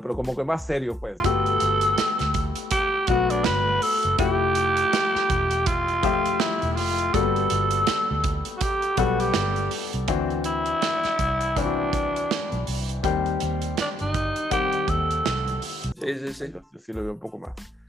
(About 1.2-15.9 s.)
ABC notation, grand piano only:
X:1
M:4/4
L:1/16
Q:"Swing 16ths" 1/4=81
K:G
V:1 name="Grand piano"
[A,B,FG]6- [A,B,FG] z3 [F,A,B,F]6 | [=F,A,EG]6- [F,A,EG] z3 [F,A,Ge]6 | [G,_B,=B,FA]6- [G,_B,=B,FA] z3 [G,B,Af]6 | [E,CDF]6- [E,CDF] z [E,CDEF]6- [E,CDEF] z |
[_E,G,CG]6- [E,G,CG] z [E,G,Cf]6- [E,G,Cf] z |]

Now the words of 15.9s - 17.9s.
Sí, sí, sí. sí lo vio un poco más.